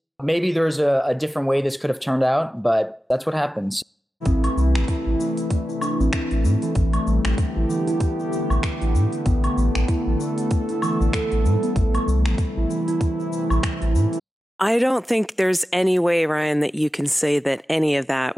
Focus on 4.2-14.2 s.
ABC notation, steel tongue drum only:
X:1
M:4/4
L:1/16
Q:"Swing 16ths" 1/4=96
K:Am
V:1 name="Steel tongue drum"
C4 E z A, z A, E D C z2 A, E, | z A, G,3 E E, E4 z2 E z2 | B,4 E z A, z A, E E, A, A z G, B, | z A, G,3 E E, E4 z2 E z2 |]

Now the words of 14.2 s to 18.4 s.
I don't think there's any way, Ryan, that you can say that any of that